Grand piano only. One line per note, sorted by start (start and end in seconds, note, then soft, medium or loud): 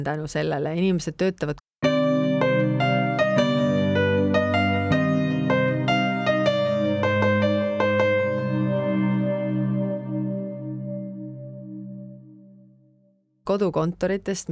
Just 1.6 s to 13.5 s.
1.84 2.38 D5 medium
2.41 2.59 C5 medium
2.80 3.16 F5 medium
3.19 3.36 D#5 medium
3.38 3.92 D5 loud
3.95 4.13 B4 medium
4.34 4.52 D#5 medium
4.54 4.90 F5 medium
4.92 5.46 D#5 medium
5.50 5.67 C5 medium
5.88 6.24 F5 medium
6.26 6.44 D#5 medium
6.46 7.00 D5 loud
7.03 7.21 C5 medium
7.22 7.40 C5 medium
7.42 7.78 D5 medium
7.80 7.98 C5 medium
7.99 9.11 C5 medium